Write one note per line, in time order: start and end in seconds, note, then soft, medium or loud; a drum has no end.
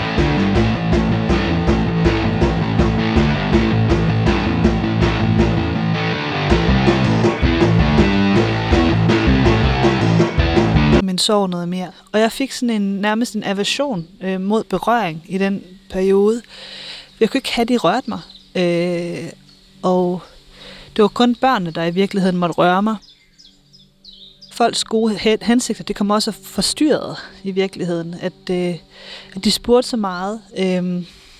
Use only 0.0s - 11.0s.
0.00 0.16 A2 medium
0.00 0.12 A2 medium
0.00 0.17 E3 medium
0.00 0.17 A3 loud
0.17 0.30 D2 medium
0.17 0.35 D3 medium
0.17 0.36 A3 loud
0.17 0.36 D4 loud
0.17 kick loud
0.17 snare loud
0.17 open hi-hat medium
0.37 0.55 G1 medium
0.37 0.54 G2 medium
0.37 0.54 D3 loud
0.37 0.55 G3 loud
0.37 snare medium
0.55 0.67 A1 medium
0.55 0.72 A2 medium
0.55 0.73 E3 medium
0.55 0.73 A3 loud
0.55 kick loud
0.55 snare loud
0.55 open hi-hat medium
0.55 splash medium
0.74 0.87 A1 medium
0.74 0.91 A2 medium
0.74 0.91 E3 medium
0.92 1.05 A1 medium
0.92 1.09 A2 medium
0.92 1.09 E3 medium
0.92 kick loud
0.92 snare loud
0.92 open hi-hat medium
1.09 1.22 A1 medium
1.09 1.28 A2 medium
1.09 1.28 E3 medium
1.29 1.42 G2 medium
1.29 1.48 A2 medium
1.29 1.48 E3 loud
1.29 1.49 A3 medium
1.29 kick loud
1.29 snare loud
1.29 open hi-hat medium
1.47 1.60 E2 medium
1.47 1.66 A2 medium
1.47 1.66 E3 medium
1.67 1.79 A1 medium
1.67 1.85 A2 medium
1.67 1.85 E3 medium
1.67 kick loud
1.67 snare loud
1.67 open hi-hat medium
1.86 1.98 A1 medium
1.86 2.03 A2 medium
1.86 2.03 E3 medium
2.04 2.17 A1 medium
2.04 2.22 A2 medium
2.04 2.22 E3 medium
2.04 2.23 A3 medium
2.04 kick loud
2.04 snare loud
2.04 open hi-hat medium
2.22 2.34 G1 medium
2.22 2.40 A2 medium
2.22 2.40 E3 medium
2.41 2.54 A1 medium
2.41 2.59 A2 medium
2.41 2.59 E3 medium
2.41 kick loud
2.41 snare loud
2.41 open hi-hat medium
2.58 2.71 A1 medium
2.58 2.77 A2 medium
2.62 2.78 E3 medium
2.79 2.91 A1 medium
2.79 2.95 A2 medium
2.79 2.96 E3 medium
2.79 kick loud
2.79 snare loud
2.79 open hi-hat medium
2.97 3.09 A2 medium
2.97 3.15 A2 medium
2.97 3.16 E3 medium
2.97 3.16 A3 medium
3.15 3.28 D2 medium
3.15 3.34 D3 medium
3.15 3.35 A3 loud
3.15 3.35 D4 loud
3.15 kick loud
3.15 snare loud
3.15 open hi-hat medium
3.33 3.46 G1 medium
3.33 3.52 G2 medium
3.33 3.52 D3 loud
3.33 3.52 G3 loud
3.52 3.66 A1 medium
3.52 3.70 A2 medium
3.52 3.70 E3 loud
3.52 3.71 A3 medium
3.52 kick loud
3.52 snare loud
3.52 open hi-hat soft
3.71 3.84 A1 medium
3.71 3.87 A2 medium
3.71 3.89 E3 medium
3.89 4.02 A1 medium
3.89 4.06 A2 medium
3.89 4.07 E3 medium
3.89 kick loud
3.89 snare loud
3.89 open hi-hat medium
4.08 4.21 A1 medium
4.08 4.25 A2 medium
4.08 4.25 E3 medium
4.26 4.39 G2 medium
4.26 4.44 A2 medium
4.26 4.44 E3 medium
4.26 4.45 A3 loud
4.26 kick loud
4.26 snare loud
4.26 open hi-hat medium
4.45 4.58 E2 medium
4.45 4.63 A2 medium
4.45 4.63 E3 medium
4.64 4.77 A1 medium
4.64 4.81 A2 medium
4.64 4.82 E3 medium
4.64 kick loud
4.64 snare loud
4.64 open hi-hat medium
4.81 4.94 A1 medium
4.81 4.99 A2 medium
4.81 4.99 E3 medium
5.00 5.14 A1 medium
5.00 5.18 A2 medium
5.00 5.18 E3 medium
5.00 5.19 A3 medium
5.00 kick loud
5.00 snare loud
5.00 open hi-hat medium
5.19 5.32 G1 medium
5.19 5.37 A2 medium
5.19 5.37 E3 medium
5.38 5.51 A1 medium
5.38 5.55 A2 medium
5.38 5.55 E3 loud
5.38 kick loud
5.38 snare loud
5.38 open hi-hat medium
5.57 5.70 E2 medium
5.57 5.74 A2 medium
5.57 5.74 E3 medium
5.75 5.92 A2 medium
5.75 5.93 E3 medium
5.94 6.12 A2 medium
5.94 6.12 E3 medium
5.94 6.12 A3 loud
6.13 6.30 D3 loud
6.13 6.31 A3 medium
6.13 6.31 D4 loud
6.30 6.49 G2 medium
6.30 6.49 D3 loud
6.30 6.49 G3 loud
6.49 6.67 A1 medium
6.49 6.67 A2 loud
6.49 6.68 E3 loud
6.49 6.69 A3 loud
6.49 kick loud
6.49 snare loud
6.49 crash loud
6.68 7.03 C2 medium
6.68 7.05 C3 medium
6.68 7.05 G3 medium
6.68 7.05 C4 loud
6.68 kick loud
6.86 snare loud
6.86 open hi-hat medium
7.04 7.22 A1 medium
7.04 7.21 A2 medium
7.04 7.21 E3 medium
7.04 crash loud
7.24 snare loud
7.42 7.60 E2 loud
7.42 7.61 E3 loud
7.42 7.61 B3 loud
7.42 7.62 E4 medium
7.42 kick loud
7.60 7.78 A1 medium
7.60 7.76 A2 medium
7.60 7.76 E3 medium
7.60 snare loud
7.60 open hi-hat medium
7.79 7.97 D2 loud
7.79 7.97 D3 medium
7.79 7.98 A3 medium
7.79 7.98 D4 loud
7.79 kick loud
7.97 8.32 G2 loud
7.97 8.36 G3 loud
7.97 8.36 D4 loud
7.97 kick loud
7.97 snare loud
7.97 open hi-hat medium
8.02 8.36 G4 loud
8.33 8.68 A1 medium
8.33 8.72 A2 loud
8.33 8.71 E3 loud
8.33 snare loud
8.33 open hi-hat medium
8.38 8.73 A3 loud
8.71 8.89 E2 medium
8.71 8.89 E3 medium
8.71 8.90 B3 medium
8.71 8.91 E4 loud
8.71 kick loud
8.71 snare loud
8.71 open hi-hat medium
8.89 9.07 A1 medium
8.89 9.05 A2 medium
8.89 9.05 E3 medium
9.08 9.26 A1 loud
9.08 9.27 A2 loud
9.08 9.27 E3 loud
9.08 9.27 A3 loud
9.08 snare loud
9.08 open hi-hat medium
9.27 9.44 C2 loud
9.27 9.44 C3 medium
9.27 9.45 G3 medium
9.27 9.45 C4 loud
9.27 kick loud
9.44 9.63 A1 medium
9.44 9.62 A2 medium
9.44 9.63 E3 loud
9.44 9.63 A3 loud
9.44 kick loud
9.44 snare loud
9.44 open hi-hat medium
9.62 9.98 C2 medium
9.62 9.99 C3 loud
9.62 10.00 G3 loud
9.62 10.00 C4 loud
9.62 kick loud
9.83 snare loud
9.83 open hi-hat medium
9.99 10.17 A1 medium
9.99 10.16 A2 medium
9.99 10.16 E3 medium
9.99 crash loud
10.19 snare loud
10.38 10.54 E2 loud
10.38 10.56 E3 medium
10.38 10.56 B3 medium
10.38 10.56 E4 loud
10.38 kick loud
10.54 10.72 A1 medium
10.54 10.72 A2 medium
10.54 snare loud
10.54 open hi-hat medium
10.59 10.72 E3 medium
10.74 10.91 D2 loud
10.74 10.93 D3 medium
10.74 10.93 A3 loud
10.74 10.94 D4 loud
10.74 kick loud
10.92 11.01 C2 loud
10.92 11.01 C3 medium
10.92 11.01 G3 loud
10.92 11.01 C4 loud
10.92 kick loud
10.92 snare loud
10.92 open hi-hat medium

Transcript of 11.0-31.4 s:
min sorg noget mere. Og jeg fik sådan en nærmest en aversion øh, mod berøring i den periode. Jeg kunne ikke have, de rørte mig. Øh, og det var kun børnene, der i virkeligheden måtte røre mig. Folks gode hensigter, det kom også forstyrret i virkeligheden. At, øh, at de spurgte så meget. Øh,